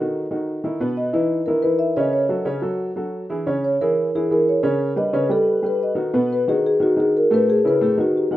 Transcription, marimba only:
Already playing: A4
0.97 D#5
1.14 B4
1.46 A#4
1.62 B4
1.79 E5
1.96 D#5
2.13 C#5
3.64 C#5
3.81 A#4
4.16 G#4
4.32 A#4
4.49 C#5
4.97 D#5
5.14 B4
5.32 A4
5.66 B4
5.83 D#5
6.33 B4
6.49 G#4
6.67 G#4
6.83 F#4
7.00 G#4
7.17 A#4
7.34 B4
7.50 G#4
7.67 B4
7.83 G#4
8.01 F#4
8.17 G4

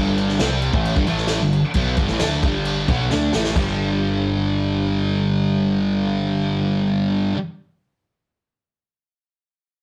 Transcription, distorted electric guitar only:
Already playing: G2 D3 G3
0.40 C3 G3 C4
0.74 A2 E3 A3
0.96 G2 D3
1.07 A2 E3 A3
1.41 G2 D3
1.75 B2 F#3 B3
1.97 G2 D3
2.08 A2 E3
2.21 D3 A3 D4
2.44 G2 D3 G3
2.89 B2 F#3 B3
3.12 D3 A3 D4
3.33 A2 E3 A3
3.54 G2 D3
3.58 G3

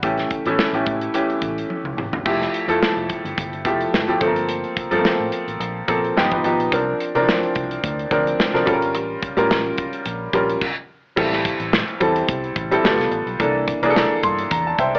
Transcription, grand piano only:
0.03 E3 A3 C#4 G4
0.46 E3 A3 C#4 E4
0.74 E3 A3 C#4 G4
1.14 E3 A3 C#4 G4
2.25 F3 A3 E4 G4
2.68 F3 A3 E4 A4
3.65 F3 A3 E4 G4
4.08 F3 A3 E4 G4
4.21 F3 A3 C4 A4
4.27 A#3
4.91 F3 A3 C4 A4
4.98 A#3
5.88 F3 A#3 C4 A4
6.17 F3 B3 D#4 G4
6.32 F3 B3 D#4 G4
6.44 F3 B3 D#4 G4
6.72 F3 C4 D4 A#4
7.15 E3 C4 D4 A#4
7.21 F3
8.11 F3 C4 D4 A#4
8.54 F3 C4 D4 A#4
8.65 G3 C#4 F4 A4
8.73 A#4
9.37 G3 C#4 F4 A#4
10.34 G3 C#4 F4 A#4
11.16 G3 C4 E4 A4
12.00 G3 C4 E4 A4
12.71 G3 C4 E4 A4
12.84 G3 B3 F4 A4
13.39 E3 A#3 D4 A4
13.83 E3 A#3 D4 G#4
13.90 A4
14.23 C6
14.51 A#5
14.67 A5
14.79 C5 E5 G5
14.95 A#4 D5

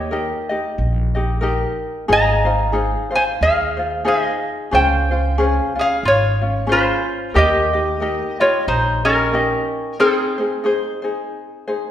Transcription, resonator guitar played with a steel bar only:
Already playing: G4 C#5
2.12 D#5 A#5
3.15 C5 G#5
3.42 G#4 F5
4.08 G#4 D#5
4.74 C5 G5
5.79 G#4 F5
6.05 F4 C#5
6.72 F4 C5
7.36 G4 D#5
8.41 F4 C#5
8.68 D#4 C5
9.05 C#4 A#4
10.00 C4 G#4

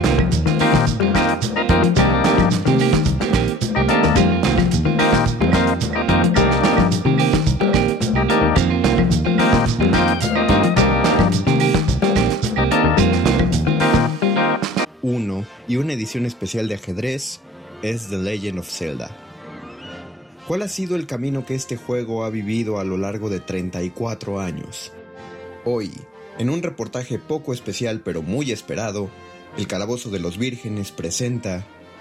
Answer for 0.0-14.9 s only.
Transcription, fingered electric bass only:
0.05 C2
0.32 D#2
0.60 muted fingered electric bass stroke
0.73 A#2
1.01 F2
1.42 D#2
1.69 F2
1.96 C2
2.38 G2
2.67 C3
3.06 C2
3.33 A#1
3.63 muted fingered electric bass stroke
3.77 C2
4.05 D#2
4.15 F2
4.45 C2
4.73 D#2
5.01 muted fingered electric bass stroke
5.12 A#2
5.40 F2
5.83 D#2
6.08 F2
6.36 C2
6.78 G2
7.05 C3
7.47 C2
7.60 muted fingered electric bass stroke
7.74 A#1
8.00 muted fingered electric bass stroke
8.13 C2
8.41 D#2
8.56 F2
8.84 C2
9.10 D#2
9.38 muted fingered electric bass stroke
9.53 A#2
9.78 F2
10.21 D#2
10.49 G2
10.76 C2
11.19 G2
11.47 C3
11.88 C2
12.15 A#1
12.44 muted fingered electric bass stroke
12.57 C2
12.84 D#2
12.98 F2
13.24 C2
13.52 D#2
13.80 muted fingered electric bass stroke
13.94 A#2

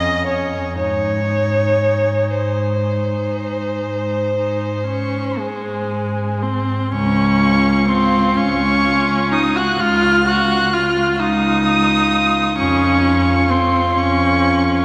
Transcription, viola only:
Already playing: C#4
0.77 D#4
1.28 D#4
2.82 D#4
4.37 D#4
4.87 C#4
5.38 G#3
6.42 C4
6.93 C#4
7.88 C4
8.37 C#4
9.32 D#4
9.56 F#4
9.80 F4
10.28 F#4
10.73 F4
11.20 D#4
12.59 C#4
13.50 C4
13.97 C#4

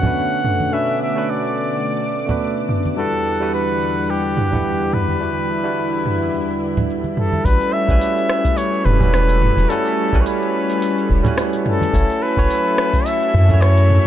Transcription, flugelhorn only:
Already playing: F#5
0.73 E5
1.02 E5
1.30 D5
2.98 A4
3.54 B4
4.10 G4
4.93 B4
7.18 A4
7.45 B4
7.73 E5
8.57 C#5
8.85 B4
9.69 A4
10.21 C#5
10.26 B4
11.67 A4
12.22 B4
13.06 E5
13.61 C#5

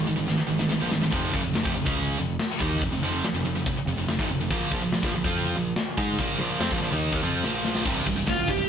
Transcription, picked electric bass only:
0.07 G#1
0.18 G#1
0.29 G#1
0.39 muted picked electric bass stroke
0.49 G#1
0.59 G#1
0.69 G#1
0.81 A#1
0.90 G#1
1.01 G#1
1.13 F1
1.34 F#1
1.44 F1
1.55 F1
1.65 F1
1.75 F1
1.86 C#2
2.17 F1
2.61 D#2
2.82 F1
2.91 F1
3.01 F1
3.33 F1
3.44 F1
3.54 F1
3.66 F1
3.75 muted picked electric bass stroke
3.85 F1
3.96 F1
4.07 F1
4.19 G#1
4.27 F1
4.38 F1
4.50 A#1
4.72 A#1
4.81 A#1
4.92 A#1
5.03 A#1
5.14 A#1
5.24 F2
5.56 A#1
5.98 G#2
6.19 A#1
6.39 A#1
6.60 F2
6.71 A#1
6.80 A#1
6.91 D#2
7.13 D#2
7.23 F2
7.44 A#1
7.86 C1
8.07 C1
8.28 C1
8.48 C1

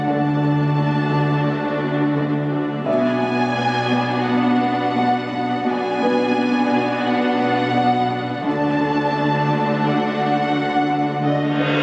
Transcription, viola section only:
0.08 A3 D4
2.87 B3 D4
5.66 B3 D4
8.45 A3 D4
11.24 D3 A3

